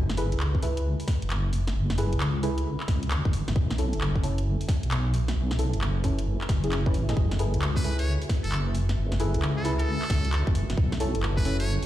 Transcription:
0.00 0.34 F#1 loud
0.00 10.76 F#4 medium
0.00 11.85 B4 medium
0.00 11.85 E5 medium
0.00 11.85 G#5 medium
0.10 snare medium
0.10 closed hi-hat soft
0.17 0.37 E4 medium
0.17 0.37 G#4 medium
0.17 0.37 A4 medium
0.17 0.37 B4 loud
0.17 open hi-hat loud
0.32 0.96 C#2 medium
0.32 closed hi-hat medium
0.40 clap loud
0.55 kick medium
0.63 1.96 E4 medium
0.63 1.96 G#4 medium
0.63 1.96 A4 medium
0.63 1.96 B4 medium
0.63 open hi-hat loud
0.77 closed hi-hat medium
1.00 open hi-hat medium
1.08 kick loud
1.08 snare medium
1.08 open hi-hat loud
1.22 1.73 F#1 loud
1.22 closed hi-hat medium
1.30 clap loud
1.30 closed hi-hat medium
1.53 open hi-hat loud
1.67 snare medium
1.67 closed hi-hat medium
1.75 2.14 F#1 loud
1.90 snare medium
1.90 closed hi-hat soft
1.98 2.13 E4 medium
1.98 2.13 G#4 medium
1.98 2.13 A4 medium
1.98 2.13 B4 loud
1.98 open hi-hat loud
2.13 2.76 C#2 medium
2.13 closed hi-hat medium
2.20 clap loud
2.43 2.58 E4 loud
2.43 2.58 G#4 medium
2.43 2.58 A4 medium
2.43 2.58 B4 loud
2.43 open hi-hat loud
2.58 closed hi-hat medium
2.80 clap medium
2.88 3.21 C#2 loud
2.88 kick loud
2.88 snare medium
2.88 open hi-hat loud
3.03 closed hi-hat medium
3.11 clap loud
3.11 closed hi-hat soft
3.25 3.43 F#1 medium
3.25 kick loud
3.33 open hi-hat loud
3.48 3.54 F#1 loud
3.48 snare medium
3.48 closed hi-hat medium
3.56 3.94 B1 loud
3.56 kick loud
3.70 snare medium
3.70 closed hi-hat soft
3.78 3.98 C#4 medium
3.78 3.98 E4 medium
3.78 3.98 A4 loud
3.78 open hi-hat loud
3.93 4.56 F#1 medium
3.93 closed hi-hat medium
4.01 clap loud
4.16 kick medium
4.23 5.57 C#4 medium
4.23 5.57 E4 medium
4.23 5.57 A4 medium
4.23 open hi-hat loud
4.38 closed hi-hat medium
4.61 open hi-hat medium
4.69 kick loud
4.69 snare medium
4.69 open hi-hat loud
4.83 5.34 B1 loud
4.83 closed hi-hat medium
4.91 clap loud
4.91 closed hi-hat soft
5.14 open hi-hat loud
5.28 snare medium
5.28 closed hi-hat medium
5.36 5.75 B1 loud
5.51 snare medium
5.51 closed hi-hat soft
5.59 5.73 C#4 medium
5.59 5.73 E4 medium
5.59 5.73 A4 loud
5.59 open hi-hat loud
5.73 6.37 F#1 loud
5.73 closed hi-hat medium
5.81 clap loud
6.04 6.19 C#4 loud
6.04 6.19 E4 medium
6.04 6.19 A4 loud
6.04 kick medium
6.04 open hi-hat loud
6.19 closed hi-hat medium
6.41 clap medium
6.49 6.96 F#1 loud
6.49 kick loud
6.49 snare medium
6.49 open hi-hat loud
6.64 6.80 C#4 medium
6.64 6.80 E4 medium
6.64 6.80 G#4 medium
6.64 closed hi-hat medium
6.72 clap loud
6.72 closed hi-hat medium
6.86 6.94 C#4 loud
6.86 6.94 E4 medium
6.86 6.94 B4 loud
6.86 kick loud
6.94 7.14 A1 medium
6.94 open hi-hat medium
7.09 7.37 E4 medium
7.09 7.37 G#4 medium
7.09 7.37 A4 medium
7.09 7.37 D#5 medium
7.09 snare medium
7.09 closed hi-hat medium
7.17 7.55 F#1 medium
7.17 kick loud
7.31 snare medium
7.31 closed hi-hat soft
7.39 7.59 E4 loud
7.39 7.59 G#4 medium
7.39 7.59 A4 medium
7.39 7.59 B4 loud
7.39 open hi-hat loud
7.54 8.17 C#2 loud
7.54 closed hi-hat medium
7.62 clap loud
7.76 7.96 B4 loud
7.76 kick medium
7.84 9.18 E4 medium
7.84 9.18 G#4 medium
7.84 9.18 A4 medium
7.84 9.18 B4 medium
7.84 open hi-hat loud
7.99 8.14 C#5 loud
7.99 closed hi-hat medium
8.22 open hi-hat medium
8.29 kick loud
8.29 snare medium
8.29 open hi-hat loud
8.44 8.95 F#1 loud
8.44 8.59 A4 medium
8.44 closed hi-hat medium
8.52 clap loud
8.52 closed hi-hat medium
8.75 open hi-hat loud
8.89 snare medium
8.89 closed hi-hat medium
8.97 9.36 F#1 loud
9.12 snare medium
9.12 closed hi-hat soft
9.20 9.34 E4 medium
9.20 9.34 G#4 medium
9.20 9.34 A4 medium
9.20 9.34 B4 loud
9.20 open hi-hat loud
9.34 9.98 C#2 loud
9.34 closed hi-hat medium
9.42 clap loud
9.57 9.71 A4 medium
9.65 9.80 E4 loud
9.65 9.79 G#4 medium
9.65 9.79 A4 medium
9.65 9.80 B4 loud
9.65 open hi-hat loud
9.79 10.41 A4 loud
9.79 closed hi-hat medium
10.02 clap medium
10.10 10.43 C#2 loud
10.10 kick loud
10.10 snare medium
10.10 open hi-hat loud
10.25 closed hi-hat medium
10.33 clap loud
10.33 closed hi-hat medium
10.47 10.64 F#1 medium
10.47 kick loud
10.55 open hi-hat loud
10.70 10.76 F#1 loud
10.70 snare medium
10.70 closed hi-hat medium
10.77 11.16 B1 loud
10.77 11.85 F#4 medium
10.77 kick loud
10.92 snare medium
10.92 closed hi-hat soft
11.00 11.20 C#4 loud
11.00 11.20 E4 medium
11.00 11.20 A4 loud
11.00 open hi-hat loud
11.15 11.78 F#1 loud
11.15 closed hi-hat medium
11.23 clap loud
11.37 11.57 B4 loud
11.37 kick medium
11.45 11.85 C#4 medium
11.45 11.85 E4 medium
11.45 11.85 A4 medium
11.45 open hi-hat loud
11.60 11.75 C#5 loud
11.60 closed hi-hat medium

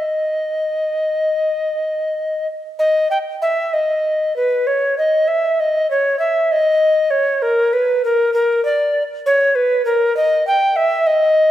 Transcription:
0.00 2.47 D#5 medium
2.79 3.08 D#5 medium
3.11 3.18 G5 medium
3.42 3.75 E5 medium
3.73 4.36 D#5 medium
4.36 4.68 B4 medium
4.67 4.97 C#5 medium
4.98 5.29 D#5 medium
5.28 5.61 E5 medium
5.60 5.90 D#5 medium
5.90 6.18 C#5 medium
6.19 6.53 E5 medium
6.52 7.12 D#5 medium
7.10 7.44 C#5 medium
7.42 7.74 A#4 medium
7.73 8.02 B4 medium
8.04 8.33 A#4 medium
8.34 8.63 A#4 medium
8.65 9.03 D5 medium
9.26 9.57 C#5 loud
9.55 9.85 B4 medium
9.85 10.15 A#4 medium
10.16 10.45 D#5 loud
10.47 10.78 G5 medium
10.76 11.08 E5 medium
11.06 11.51 D#5 medium

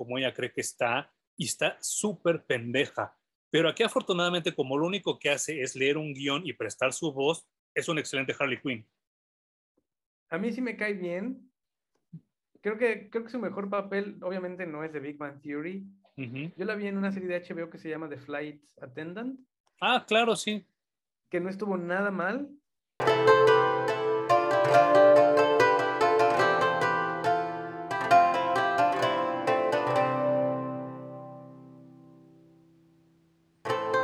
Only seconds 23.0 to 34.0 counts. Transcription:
23.00 24.66 C3 medium
23.00 24.64 E3 medium
23.05 24.68 A3 medium
23.05 23.29 E4 loud
23.05 23.27 A4 loud
23.27 23.48 A4 medium
23.27 23.47 C5 loud
23.47 23.88 G4 medium
23.47 23.87 B4 loud
23.88 24.29 E4 medium
23.88 24.30 A4 loud
24.29 24.52 D4 loud
24.29 24.53 F4 loud
24.51 24.73 E4 medium
24.51 24.74 G4 loud
24.64 26.33 D3 loud
24.64 26.36 F3 medium
24.71 24.74 A3 medium
24.71 24.95 D4 loud
24.71 24.96 F4 loud
24.95 25.16 E4 medium
24.95 25.16 G4 loud
25.16 25.37 F4 medium
25.16 25.37 A4 loud
25.37 25.59 A4 medium
25.37 25.59 C5 loud
25.60 25.78 G4 loud
25.60 25.79 B4 loud
25.79 26.00 E4 medium
25.79 26.00 G4 loud
26.01 26.18 F4 medium
26.01 26.22 A4 loud
26.19 26.36 D4 medium
26.19 26.40 F4 loud
26.30 28.00 E2 medium
26.30 28.05 E3 medium
26.37 28.06 C4 medium
26.37 26.61 G4 loud
26.41 26.61 E4 medium
26.61 26.82 A4 medium
26.61 26.81 C5 loud
26.81 27.23 G4 medium
26.81 27.24 B4 loud
27.24 27.87 F4 medium
27.24 27.87 A4 loud
27.91 28.10 E4 medium
27.91 28.13 G4 loud
28.01 28.94 F2 medium
28.01 28.96 A3 medium
28.11 28.33 C4 medium
28.11 28.33 F4 loud
28.34 28.56 C4 medium
28.34 28.57 E4 medium
28.55 28.78 E4 medium
28.55 28.79 G4 loud
28.78 29.01 D4 medium
28.78 29.02 F4 loud
28.92 29.86 G2 medium
28.92 29.90 F3 medium
28.99 29.47 B3 medium
28.99 29.47 E4 loud
29.03 29.46 C4 medium
29.47 29.70 A3 medium
29.47 29.72 C4 loud
29.72 29.95 B3 medium
29.72 29.96 D4 loud
29.87 33.61 C3 medium
29.87 33.63 E3 medium
29.96 33.21 G3 medium
29.96 33.21 C4 loud
33.65 34.03 A2 medium
33.65 34.03 E3 medium
33.65 34.03 C4 medium
33.70 33.92 A4 loud
33.94 34.03 C5 medium

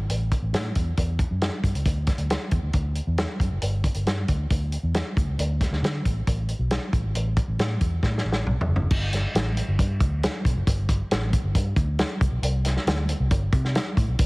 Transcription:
0.10 0.35 A1 medium
0.10 closed hi-hat loud
0.31 kick medium
0.31 closed hi-hat medium
0.42 0.55 A1 medium
0.53 0.70 A2 medium
0.53 snare loud
0.53 closed hi-hat medium
0.75 0.92 E2 medium
0.75 kick medium
0.75 closed hi-hat medium
0.97 1.23 E2 medium
0.97 kick medium
0.97 closed hi-hat medium
1.19 kick medium
1.19 closed hi-hat medium
1.31 1.48 F#2 medium
1.41 snare medium
1.41 closed hi-hat medium
1.64 1.72 G2 medium
1.64 kick medium
1.64 closed hi-hat medium
1.75 1.83 C#2 medium
1.75 closed hi-hat soft
1.85 2.11 D2 medium
1.85 kick medium
1.85 closed hi-hat medium
2.07 kick medium
2.07 snare soft
2.07 closed hi-hat medium
2.18 2.35 D2 medium
2.18 closed hi-hat soft
2.30 snare medium
2.30 closed hi-hat medium
2.51 2.60 E2 medium
2.51 kick medium
2.51 closed hi-hat medium
2.63 2.71 D2 medium
2.73 2.99 D2 medium
2.73 kick medium
2.73 closed hi-hat medium
2.95 closed hi-hat soft
3.07 3.24 E2 medium
3.18 snare loud
3.18 closed hi-hat medium
3.40 3.49 F#2 medium
3.40 kick medium
3.40 closed hi-hat medium
3.51 3.60 F#1 medium
3.62 3.87 G1 medium
3.62 closed hi-hat loud
3.84 kick medium
3.84 closed hi-hat medium
3.94 4.04 G1 medium
3.94 closed hi-hat medium
4.06 4.23 G2 medium
4.06 snare medium
4.06 closed hi-hat medium
4.28 4.45 D2 medium
4.28 kick medium
4.28 closed hi-hat medium
4.50 4.76 D2 medium
4.50 kick medium
4.50 closed hi-hat medium
4.72 closed hi-hat medium
4.83 5.00 E2 medium
4.94 snare medium
4.94 closed hi-hat medium
5.17 5.25 D2 medium
5.17 kick medium
5.17 closed hi-hat medium
5.27 5.36 C#2 medium
5.39 5.64 D2 loud
5.39 closed hi-hat loud
5.61 kick medium
5.61 snare soft
5.61 closed hi-hat medium
5.71 5.80 D2 medium
5.71 snare soft
5.82 5.99 D3 medium
5.82 snare loud
5.82 closed hi-hat medium
6.05 6.22 A1 medium
6.05 kick medium
6.05 closed hi-hat medium
6.27 6.52 A1 medium
6.27 kick medium
6.27 closed hi-hat medium
6.49 closed hi-hat soft
6.59 6.76 B1 medium
6.71 snare loud
6.71 closed hi-hat medium
6.93 7.01 A1 medium
6.93 kick medium
6.93 closed hi-hat medium
7.04 7.12 G#1 medium
7.15 7.40 A1 medium
7.15 closed hi-hat medium
7.37 kick medium
7.37 closed hi-hat medium
7.48 7.56 A1 medium
7.59 7.76 A2 medium
7.59 snare loud
7.59 closed hi-hat medium
7.81 7.98 E2 medium
7.81 kick medium
7.81 closed hi-hat medium
8.03 8.20 A2 medium
8.03 kick medium
8.03 snare soft
8.18 snare soft
8.25 8.42 A1 medium
8.32 snare medium
8.46 8.55 B1 medium
8.46 mid tom medium
8.61 floor tom medium
8.68 8.85 F#1 medium
8.76 floor tom medium
8.91 9.25 G1 medium
8.91 kick loud
8.91 crash medium
9.13 snare soft
9.13 closed hi-hat medium
9.35 9.60 A1 medium
9.35 snare loud
9.35 closed hi-hat medium
9.57 closed hi-hat medium
9.68 9.77 G1 medium
9.79 10.02 G2 medium
9.79 kick medium
9.79 closed hi-hat medium
10.00 10.26 D2 medium
10.00 kick loud
10.00 closed hi-hat medium
10.23 snare loud
10.23 closed hi-hat medium
10.45 10.54 B1 medium
10.45 kick medium
10.45 closed hi-hat medium
10.56 10.64 F#1 medium
10.67 11.01 G1 loud
10.67 kick loud
10.67 closed hi-hat loud
10.89 kick medium
10.89 closed hi-hat medium
11.11 11.36 A1 medium
11.11 snare loud
11.11 closed hi-hat medium
11.33 kick medium
11.33 closed hi-hat medium
11.44 11.52 G1 medium
11.55 11.72 G2 loud
11.55 kick medium
11.55 closed hi-hat medium
11.76 12.02 D2 medium
11.76 kick medium
11.76 closed hi-hat medium
11.99 snare loud
11.99 closed hi-hat medium
12.21 12.30 C2 medium
12.21 kick loud
12.21 closed hi-hat medium
12.32 12.40 B1 medium
12.42 12.76 C2 loud
12.42 closed hi-hat loud
12.65 snare soft
12.65 closed hi-hat medium
12.77 snare soft
12.87 13.12 D2 loud
12.87 snare loud
12.87 closed hi-hat medium
13.09 closed hi-hat medium
13.20 13.28 C2 medium
13.31 13.48 G1 medium
13.31 kick medium
13.31 closed hi-hat medium
13.53 13.78 C3 loud
13.53 kick loud
13.53 closed hi-hat medium
13.65 snare soft
13.75 snare loud
13.75 closed hi-hat medium
13.97 14.05 A2 medium
13.97 kick medium
13.97 closed hi-hat medium
14.08 14.16 B1 medium
14.19 14.26 C2 loud
14.19 kick loud
14.19 closed hi-hat loud

